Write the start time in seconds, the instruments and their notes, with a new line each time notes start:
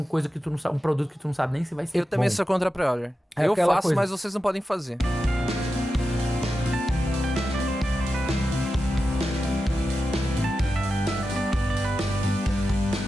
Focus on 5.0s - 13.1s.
Already playing: overdriven electric guitar D3 C4 F4
5.00 picked electric bass A#1, steel-string acoustic guitar A#2 D3 A#3 C4 F4, clean electric guitar D5, kick, open hi-hat
5.24 overdriven electric guitar D3, clean electric guitar F5, kick, open hi-hat
5.48 steel-string acoustic guitar D3 A#3 C4, snare, open hi-hat
5.53 steel-string acoustic guitar F4
5.61 snare
5.72 steel-string acoustic guitar A#3 C4 F4, open hi-hat
5.95 picked electric bass A#1, steel-string acoustic guitar D3 A#3 C4 F4, kick, open hi-hat
6.18 overdriven electric guitar C4, open hi-hat
6.42 picked electric bass A#1, steel-string acoustic guitar D3 A#3 C4 F4, snare, open hi-hat
6.66 picked electric bass A#1, steel-string acoustic guitar A#3 C4 F4, open hi-hat
6.73 clean electric guitar A5
6.88 picked electric bass C2, steel-string acoustic guitar C3 E3 G3 C4 E4, clean electric guitar G5, kick, open hi-hat
7.07 clean electric guitar E5
7.12 overdriven electric guitar E3, open hi-hat
7.24 clean electric guitar G5
7.34 steel-string acoustic guitar E3 G3 C4 E4, clean electric guitar E5, snare, open hi-hat
7.49 snare
7.54 steel-string acoustic guitar E4, clean electric guitar D5
7.59 steel-string acoustic guitar G3 C4, open hi-hat
7.68 clean electric guitar C5
7.81 picked electric bass C2, steel-string acoustic guitar E3 G3 C4 E4, clean electric guitar D5, kick, open hi-hat
8.01 clean electric guitar C5
8.05 overdriven electric guitar C4, open hi-hat
8.14 clean electric guitar B4
8.26 picked electric bass C2, steel-string acoustic guitar E3 G3 C4, overdriven electric guitar E4, snare, open hi-hat
8.30 steel-string acoustic guitar E4, clean electric guitar C5
8.49 picked electric bass C2, overdriven electric guitar C4, steel-string acoustic guitar E4, open hi-hat
8.53 steel-string acoustic guitar G3 C4
8.74 picked electric bass C2, steel-string acoustic guitar C3 E3 G3 C4 E4, kick, open hi-hat
8.97 overdriven electric guitar E3, kick, open hi-hat
9.20 steel-string acoustic guitar E3 G3 C4 E4, snare, open hi-hat
9.33 snare
9.43 steel-string acoustic guitar C4 E4, open hi-hat
9.47 steel-string acoustic guitar G3
9.66 picked electric bass C2, steel-string acoustic guitar E3 G3 C4 E4, kick, open hi-hat
9.89 overdriven electric guitar C4, open hi-hat
10.13 picked electric bass C2, steel-string acoustic guitar E3 G3 C4 E4, snare, open hi-hat
10.36 picked electric bass A1, steel-string acoustic guitar C4 E4, open hi-hat
10.41 steel-string acoustic guitar G3, clean electric guitar A5
10.58 picked electric bass G1, steel-string acoustic guitar G2 D3 G3, tonewheel organ G3 D4 B4, clean electric guitar G5, kick, open hi-hat, tambourine
10.63 steel-string acoustic guitar B3 D4 G4
10.76 clean electric guitar E5
10.83 overdriven electric guitar G3, open hi-hat
10.91 clean electric guitar G5
11.06 steel-string acoustic guitar G3 B3 D4 G4, clean electric guitar E5, snare, open hi-hat, tambourine
11.23 clean electric guitar D5
11.30 steel-string acoustic guitar D4 G4, open hi-hat, tambourine
11.34 steel-string acoustic guitar G3 B3, clean electric guitar D5
11.52 picked electric bass G1, steel-string acoustic guitar G3 B3, clean electric guitar D5, kick, open hi-hat, tambourine
11.56 steel-string acoustic guitar D4 G4
11.70 clean electric guitar D5
11.76 overdriven electric guitar D4, open hi-hat, tambourine
11.85 clean electric guitar B4
11.99 picked electric bass G1, steel-string acoustic guitar G3 B3 D4, overdriven electric guitar G4, clean electric guitar D5, snare, open hi-hat, tambourine
12.03 steel-string acoustic guitar G4
12.23 picked electric bass G1, steel-string acoustic guitar B3 D4 G4, open hi-hat, tambourine
12.27 steel-string acoustic guitar G3
12.46 picked electric bass G1, steel-string acoustic guitar G2 D3 G3 B3 D4 G4, kick, open hi-hat, tambourine
12.69 overdriven electric guitar G3, kick, open hi-hat
12.92 steel-string acoustic guitar G3 B3 D4 G4, snare, open hi-hat, tambourine